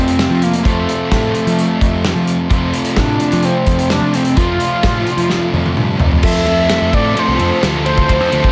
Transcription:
0.00 0.26 F2 medium
0.00 0.63 F2 medium
0.00 0.63 C3 medium
0.00 0.65 F3 medium
0.00 0.65 A3 medium
0.00 0.44 C4 loud
0.00 0.66 C4 medium
0.00 0.67 F4 medium
0.08 closed hi-hat medium
0.19 snare loud
0.19 closed hi-hat medium
0.30 0.50 F3 medium
0.42 0.65 A#3 medium
0.42 closed hi-hat medium
0.53 closed hi-hat medium
0.64 2.49 F2 medium
0.64 0.85 F2 loud
0.64 2.49 C3 medium
0.64 2.50 F3 medium
0.64 2.51 A3 medium
0.64 1.09 A3 medium
0.64 2.52 C4 loud
0.64 2.53 F4 medium
0.64 kick loud
0.64 closed hi-hat medium
0.89 closed hi-hat medium
1.11 1.32 A2 medium
1.11 1.33 A3 medium
1.11 kick medium
1.11 snare loud
1.11 closed hi-hat medium
1.34 2.23 A3 medium
1.34 closed hi-hat medium
1.47 1.67 F3 loud
1.47 closed hi-hat medium
1.59 closed hi-hat medium
1.81 2.12 F2 medium
1.81 kick medium
1.81 closed hi-hat medium
2.05 snare loud
2.05 closed hi-hat medium
2.15 2.36 F3 medium
2.27 closed hi-hat medium
2.49 4.35 F2 medium
2.49 2.71 F2 loud
2.49 4.35 C3 medium
2.49 4.37 F3 medium
2.49 4.37 A3 medium
2.49 4.39 C4 medium
2.49 6.20 F4 medium
2.49 4.39 F4 loud
2.49 6.20 D5 medium
2.49 6.20 A5 medium
2.49 6.20 C6 medium
2.49 kick loud
2.49 closed hi-hat medium
2.74 closed hi-hat medium
2.85 closed hi-hat medium
2.96 3.17 A2 medium
2.96 3.46 D4 medium
2.96 kick medium
2.96 snare loud
2.96 closed hi-hat medium
3.20 closed hi-hat medium
3.32 3.53 F3 loud
3.32 closed hi-hat medium
3.43 3.91 C4 medium
3.43 closed hi-hat medium
3.66 3.97 F2 medium
3.66 kick medium
3.66 closed hi-hat medium
3.79 closed hi-hat medium
3.90 4.16 D4 loud
3.90 snare loud
3.90 closed hi-hat medium
4.02 4.22 F3 loud
4.14 4.38 C4 medium
4.14 snare soft
4.14 closed hi-hat medium
4.25 closed hi-hat medium
4.36 6.21 F2 medium
4.36 4.57 F2 loud
4.36 6.22 C3 medium
4.36 6.22 F3 medium
4.36 6.22 A3 medium
4.36 6.23 C4 medium
4.36 5.77 F4 loud
4.36 6.23 F4 medium
4.36 kick loud
4.36 closed hi-hat medium
4.60 closed hi-hat medium
4.83 5.04 A2 medium
4.83 kick medium
4.83 snare loud
4.83 closed hi-hat medium
5.07 closed hi-hat medium
5.17 5.38 F3 medium
5.17 closed hi-hat medium
5.30 snare medium
5.53 5.73 F2 medium
5.53 high tom medium
5.66 high tom medium
5.77 5.98 G2 medium
5.77 mid tom medium
6.00 6.21 F2 medium
6.00 floor tom loud
6.11 floor tom medium
6.23 6.44 F2 medium
6.23 6.45 F3 medium
6.23 6.45 A3 medium
6.23 6.46 C4 medium
6.23 8.51 F4 medium
6.23 6.46 F4 loud
6.23 8.51 A4 medium
6.23 6.47 A4 loud
6.23 6.95 E5 loud
6.23 8.51 C6 medium
6.23 8.51 D6 medium
6.23 kick loud
6.23 crash loud
6.46 6.77 F2 medium
6.46 6.67 F3 medium
6.46 6.68 A3 medium
6.46 6.69 C4 medium
6.46 6.69 F4 medium
6.46 6.69 A4 medium
6.46 ride medium
6.69 6.90 F3 medium
6.69 6.91 A3 medium
6.69 6.91 C4 medium
6.69 6.92 F4 loud
6.69 6.93 A4 medium
6.69 snare loud
6.69 ride loud
6.81 6.91 F2 medium
6.92 7.14 A2 medium
6.92 7.14 F3 medium
6.92 7.14 A3 medium
6.92 7.15 C4 medium
6.92 7.15 F4 loud
6.92 7.16 A4 medium
6.92 7.20 D5 loud
6.92 kick medium
6.92 ride medium
7.15 7.36 F3 loud
7.15 7.37 A3 loud
7.15 7.38 C4 loud
7.15 7.39 F4 loud
7.15 7.39 A4 medium
7.15 7.64 C5 medium
7.15 ride loud
7.28 7.38 C2 medium
7.38 7.50 F2 medium
7.38 7.59 F3 medium
7.38 7.60 A3 medium
7.38 7.60 C4 medium
7.38 7.60 F4 medium
7.38 7.61 A4 medium
7.38 ride medium
7.60 8.20 D2 medium
7.60 7.82 F3 medium
7.60 7.83 A3 medium
7.60 7.84 C4 medium
7.60 7.84 F4 medium
7.60 7.85 A4 medium
7.60 snare loud
7.60 ride loud
7.84 8.06 F3 medium
7.84 8.07 A3 medium
7.84 8.08 C4 medium
7.84 8.08 F4 loud
7.84 8.09 A4 loud
7.84 8.51 C5 loud
7.84 ride medium
7.98 kick medium
8.08 8.31 F3 loud
8.08 8.31 A3 medium
8.08 8.32 C4 loud
8.08 8.32 F4 loud
8.08 8.33 A4 loud
8.08 kick medium
8.08 ride loud
8.20 8.31 F2 medium
8.32 8.42 D2 medium
8.32 8.51 F3 medium
8.32 8.51 A3 medium
8.32 8.51 C4 medium
8.32 8.51 F4 loud
8.32 8.51 A4 medium
8.32 ride medium
8.44 kick medium

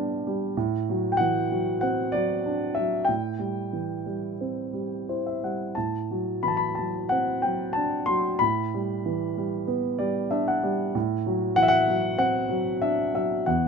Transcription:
0.00 0.52 A2 medium
0.00 0.57 E3 soft
0.00 0.27 G3 soft
0.00 0.52 B3 soft
0.00 0.55 D4 medium
0.27 0.56 G3 medium
0.57 3.06 A2 medium
0.90 1.50 F#3 medium
1.12 1.19 G5 medium
1.17 2.43 E3 soft
1.17 1.80 F#5 medium
1.52 2.13 F#3 soft
1.81 3.05 C4 soft
1.81 2.15 F#5 medium
2.12 2.76 F#3 soft
2.12 2.78 D5 medium
2.46 3.07 D4 soft
2.75 3.08 F#3 soft
2.75 3.08 E5 medium
3.05 5.71 A2 medium
3.05 4.33 G5 medium
3.39 4.05 G3 soft
3.73 5.03 E3 soft
4.06 4.72 G3 soft
4.41 5.72 C4 soft
4.73 5.42 G3 soft
5.09 5.74 E4 soft
5.09 5.24 C5 soft
5.26 5.41 E5 soft
5.43 5.75 G3 soft
5.43 5.74 F#5 soft
5.75 8.37 A2 soft
5.75 6.45 A5 medium
6.11 6.77 F#3 soft
6.43 7.72 E3 soft
6.43 6.49 B5 medium
6.48 6.56 A5 medium
6.57 6.75 B5 medium
6.75 7.43 F#3 soft
6.75 7.10 A5 medium
7.09 8.38 C4 soft
7.09 7.43 F#5 medium
7.42 8.06 F#3 soft
7.42 7.76 G5 medium
7.73 8.39 D4 soft
7.73 8.08 A5 medium
8.06 8.39 F#3 soft
8.06 8.40 C6 medium
8.39 10.91 A2 medium
8.39 9.63 B5 medium
8.74 9.36 G3 medium
9.06 10.29 E3 medium
9.37 9.98 G3 soft
9.67 10.91 B3 medium
9.99 10.62 G3 medium
9.99 10.29 D5 medium
10.31 10.92 D4 medium
10.31 10.46 E5 medium
10.48 10.92 F#5 medium
10.63 10.94 G3 medium
10.95 13.44 A2 medium
11.26 11.86 F#3 medium
11.56 12.79 E3 soft
11.56 11.63 F#5 loud
11.63 11.70 E5 medium
11.68 12.17 F#5 loud
11.88 12.48 F#3 medium
12.18 13.43 C4 soft
12.18 12.84 F#5 loud
12.49 13.12 F#3 soft
12.82 13.45 D4 medium
12.82 13.14 E5 medium
13.14 13.46 F#3 soft
13.14 13.48 E5 medium
13.46 13.68 E2 medium
13.46 13.68 F#5 medium

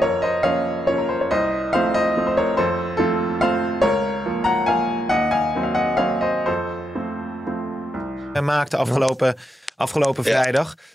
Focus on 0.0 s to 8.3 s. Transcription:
0.02 0.44 F2 medium
0.02 0.22 A#4 medium
0.02 0.23 C#5 medium
0.22 0.43 C5 medium
0.22 0.44 D#5 medium
0.43 0.84 F3 soft
0.43 0.84 A#3 soft
0.43 0.84 C#4 medium
0.43 0.84 C#5 medium
0.43 0.87 F5 loud
0.87 1.27 F3 medium
0.87 1.27 A#3 soft
0.87 1.27 C#4 medium
0.87 0.98 C#5 medium
0.98 1.09 A#4 medium
1.09 1.20 C5 medium
1.21 1.31 C#5 medium
1.31 1.72 C2 medium
1.31 1.71 C5 medium
1.31 1.73 D#5 loud
1.73 2.13 F3 medium
1.73 2.13 A3 medium
1.73 2.13 C4 medium
1.73 1.94 C5 medium
1.73 1.94 F5 loud
1.94 2.25 C5 medium
1.94 2.26 D#5 loud
2.17 2.54 F3 medium
2.17 2.54 A3 medium
2.17 2.54 C4 medium
2.27 2.37 C5 medium
2.37 2.56 A#4 medium
2.37 2.57 C#5 medium
2.57 2.98 F2 medium
2.57 2.96 A4 medium
2.57 2.99 C5 loud
2.97 3.38 F3 medium
2.97 3.38 A3 medium
2.97 3.38 C4 medium
2.97 3.39 F4 medium
2.97 3.41 A4 loud
3.41 3.80 F3 medium
3.41 3.80 A3 medium
3.41 3.81 C4 medium
3.41 3.81 C5 medium
3.41 3.84 F5 loud
3.82 4.24 C#2 medium
3.82 4.42 A#4 medium
3.82 4.45 C#5 loud
4.26 4.64 F3 medium
4.26 4.65 A#3 medium
4.44 4.66 F#5 medium
4.44 4.67 A#5 loud
4.66 5.07 F3 medium
4.66 5.08 A#3 medium
4.66 5.08 F5 medium
4.66 5.10 G#5 loud
5.09 5.52 D#2 medium
5.09 5.30 D#5 medium
5.09 5.31 F#5 loud
5.31 5.62 F5 medium
5.31 5.64 G#5 loud
5.55 5.96 F#3 medium
5.55 5.96 A#3 medium
5.55 5.97 C4 medium
5.63 5.75 F5 medium
5.75 5.97 D#5 medium
5.75 5.99 F#5 medium
5.97 6.43 F#3 soft
5.97 6.43 A#3 medium
5.97 6.43 C4 medium
5.97 6.21 C#5 medium
5.97 6.22 F5 loud
6.21 6.44 C5 medium
6.21 6.46 D#5 medium
6.46 6.94 F2 medium
6.46 8.35 A4 medium
6.46 8.35 C5 medium
6.95 7.42 F3 soft
6.95 7.42 A3 soft
6.95 7.42 C4 medium
7.47 7.91 F3 soft
7.47 7.91 A3 soft
7.47 7.91 C4 soft
7.94 8.35 C2 medium

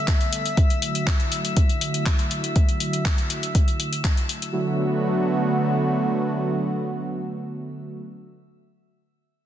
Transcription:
0.00 0.54 D3 medium
0.00 0.54 G3 medium
0.00 0.54 A3 medium
0.00 0.54 B3 medium
0.00 0.56 A4 medium
0.00 4.55 E5 medium
0.00 4.55 E6 medium
0.08 kick loud
0.08 clap loud
0.08 closed hi-hat medium
0.21 closed hi-hat soft
0.33 closed hi-hat medium
0.46 closed hi-hat soft
0.57 4.50 D3 medium
0.57 4.50 F#3 medium
0.57 4.50 A3 medium
0.57 4.50 E4 medium
0.57 4.50 F#4 medium
0.57 kick loud
0.57 closed hi-hat medium
0.70 closed hi-hat soft
0.82 closed hi-hat medium
0.95 closed hi-hat soft
1.07 kick loud
1.07 clap loud
1.07 closed hi-hat medium
1.20 closed hi-hat soft
1.32 closed hi-hat medium
1.45 closed hi-hat soft
1.57 kick loud
1.57 closed hi-hat medium
1.69 closed hi-hat soft
1.81 closed hi-hat medium
1.94 closed hi-hat soft
2.06 kick loud
2.06 clap loud
2.06 closed hi-hat medium
2.19 closed hi-hat soft
2.31 closed hi-hat medium
2.44 closed hi-hat soft
2.56 kick loud
2.56 closed hi-hat medium
2.69 closed hi-hat soft
2.80 closed hi-hat medium
2.93 closed hi-hat soft
3.05 kick loud
3.05 clap loud
3.05 closed hi-hat medium
3.18 closed hi-hat soft
3.30 closed hi-hat medium
3.43 closed hi-hat soft
3.55 kick loud
3.55 closed hi-hat medium
3.68 closed hi-hat soft
3.80 closed hi-hat medium
3.93 closed hi-hat soft
4.05 kick loud
4.05 clap loud
4.05 closed hi-hat medium
4.17 closed hi-hat soft
4.29 closed hi-hat medium
4.42 closed hi-hat soft
4.54 8.01 D3 medium
4.54 8.01 F#3 medium
4.54 8.01 A3 medium
4.54 8.01 B3 medium
4.54 8.01 F#4 medium

